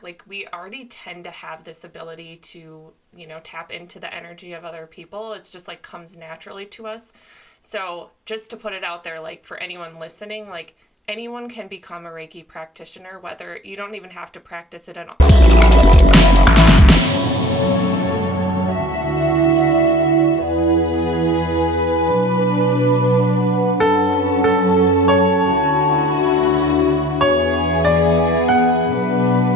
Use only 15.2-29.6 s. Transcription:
15.20 15.39 C#2 loud
15.20 16.95 F#3 medium
15.20 18.70 C#4 medium
15.20 16.95 F#4 medium
15.20 16.95 A4 medium
15.20 19.22 A4 medium
15.20 16.98 E5 medium
15.20 17.68 E5 medium
15.20 17.68 B5 medium
15.29 kick loud
15.29 closed hi-hat medium
15.29 crash medium
15.41 15.81 A1 loud
15.51 closed hi-hat medium
15.62 finger snap medium
15.62 closed hi-hat soft
15.72 closed hi-hat medium
15.72 crash soft
15.83 16.03 F#1 loud
15.83 closed hi-hat soft
15.93 kick medium
15.93 closed hi-hat medium
15.99 closed hi-hat medium
16.04 16.45 F#1 loud
16.14 snare loud
16.14 closed hi-hat medium
16.14 crash medium
16.36 closed hi-hat medium
16.47 16.66 A1 loud
16.47 finger snap medium
16.57 snare medium
16.57 closed hi-hat medium
16.57 crash soft
16.68 16.88 F#1 loud
16.68 snare medium
16.78 kick loud
16.78 closed hi-hat medium
16.90 16.98 E1 medium
16.90 snare medium
17.00 18.68 F#2 medium
17.00 18.68 F#3 medium
17.00 18.68 A4 medium
17.00 18.68 C#5 medium
17.00 crash medium
17.00 downlifter medium
17.65 21.08 F#5 medium
17.77 20.40 A5 medium
18.70 20.38 D2 medium
18.70 20.38 D3 medium
18.70 22.79 E4 medium
18.70 20.38 F#4 medium
18.70 20.38 E5 medium
18.84 21.08 D5 medium
20.40 22.08 E2 medium
20.40 22.08 E3 medium
20.40 22.08 G#4 medium
20.40 23.77 B4 medium
20.54 24.49 B4 loud
21.07 22.79 G#5 medium
21.17 24.49 B5 medium
22.10 23.79 B2 medium
22.10 23.79 F#3 medium
22.10 23.80 D4 medium
22.10 23.79 D4 medium
22.63 26.10 F#5 medium
23.80 25.49 F#2 medium
23.80 25.49 F#3 medium
23.80 25.49 C#4 medium
23.80 25.51 C#4 medium
23.80 24.36 A4 loud
23.80 25.49 A4 medium
23.86 26.19 A4 medium
24.44 25.00 A4 medium
24.58 27.21 A5 medium
25.08 27.13 C#5 medium
25.51 27.19 D2 medium
25.51 27.19 D3 medium
25.51 27.89 D4 medium
25.51 27.19 E4 medium
25.51 27.19 F#4 medium
25.60 27.89 F#4 medium
25.94 29.26 E5 medium
27.21 28.89 E2 medium
27.21 28.89 E3 medium
27.21 29.55 B3 medium
27.21 28.89 B3 medium
27.21 28.89 G#4 medium
27.21 27.77 C#5 loud
27.43 29.26 G#4 medium
27.85 28.40 D5 medium
27.98 29.55 B5 medium
28.49 29.55 F#5 medium
28.91 29.55 B2 medium
28.91 29.55 F#3 medium
28.91 29.55 D4 medium
28.91 29.55 B4 medium
29.12 29.55 F#4 medium
29.29 29.55 D5 medium

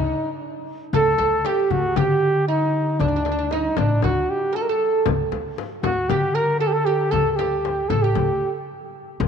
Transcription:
0.00 0.12 D2 medium
0.00 0.26 D#4 medium
0.00 0.30 D#4 medium
0.16 darbuka ka soft
0.42 darbuka ka soft
0.93 1.15 D2 medium
0.93 1.17 A4 medium
0.93 1.48 A4 loud
0.93 frame drum medium
0.93 darbuka dum loud
1.18 1.41 D2 medium
1.18 1.45 A4 medium
1.18 darbuka tek medium
1.18 frame drum medium
1.45 1.96 G4 medium
1.45 1.73 G4 medium
1.45 darbuka tek medium
1.45 frame drum medium
1.70 1.93 D2 medium
1.70 1.98 F#4 medium
1.70 darbuka dum medium
1.70 frame drum medium
1.96 3.01 D3 medium
1.96 2.47 G4 medium
1.96 2.48 G4 medium
1.96 frame drum medium
1.96 darbuka dum medium
2.23 darbuka ka soft
2.48 3.01 D#4 medium
2.48 2.96 D#4 medium
2.48 darbuka ka soft
2.99 3.67 D2 medium
2.99 3.53 D4 medium
2.99 3.07 D4 medium
2.99 darbuka dum medium
2.99 frame drum medium
3.08 3.15 D4 medium
3.16 3.23 D4 medium
3.25 3.30 D4 medium
3.25 darbuka tek medium
3.25 frame drum medium
3.32 3.37 D4 medium
3.39 3.46 D4 medium
3.51 3.79 D#4 medium
3.51 3.77 D#4 medium
3.51 darbuka tek medium
3.51 frame drum medium
3.76 3.99 A1 medium
3.76 4.03 D4 medium
3.76 frame drum medium
3.76 darbuka dum medium
4.02 4.25 D2 medium
4.02 4.32 F#4 medium
4.02 4.52 F#4 medium
4.02 frame drum medium
4.02 darbuka dum medium
4.30 4.57 G4 medium
4.53 4.64 A4 medium
4.53 4.68 A4 medium
4.53 4.55 A#4 medium
4.53 darbuka ka soft
4.62 4.70 A#4 medium
4.68 5.06 A4 medium
4.68 5.04 A4 medium
4.68 darbuka ka soft
4.81 darbuka ka soft
5.06 5.29 D2 medium
5.06 frame drum loud
5.06 darbuka dum medium
5.32 5.54 D2 medium
5.32 darbuka tek medium
5.32 frame drum medium
5.58 darbuka tek medium
5.58 frame drum medium
5.71 darbuka ka soft
5.83 6.06 D2 medium
5.83 6.08 F#4 medium
5.83 6.10 F#4 medium
5.83 frame drum medium
6.09 7.14 D3 medium
6.09 6.37 G4 medium
6.09 6.34 G4 medium
6.09 frame drum medium
6.09 darbuka dum medium
6.35 6.60 A#4 medium
6.35 6.59 A#4 medium
6.60 6.69 A4 medium
6.60 6.86 A4 medium
6.67 6.74 G4 medium
6.73 6.87 A4 medium
6.85 7.13 G4 medium
6.85 7.11 G4 medium
7.11 7.80 D2 medium
7.11 7.31 A4 medium
7.11 7.38 A4 medium
7.11 frame drum medium
7.11 darbuka dum medium
7.31 7.38 A4 medium
7.36 7.90 G4 medium
7.36 darbuka tek medium
7.36 frame drum medium
7.65 darbuka tek medium
7.65 frame drum medium
7.89 8.13 A1 medium
7.89 8.04 A4 medium
7.89 frame drum medium
7.89 darbuka dum medium
8.02 8.55 G4 medium
8.02 8.52 G4 medium
8.15 8.39 D2 medium
8.15 frame drum medium
8.15 darbuka dum medium
8.43 darbuka ka soft
8.69 darbuka ka soft
9.20 9.27 D2 loud
9.20 frame drum medium
9.20 darbuka dum medium

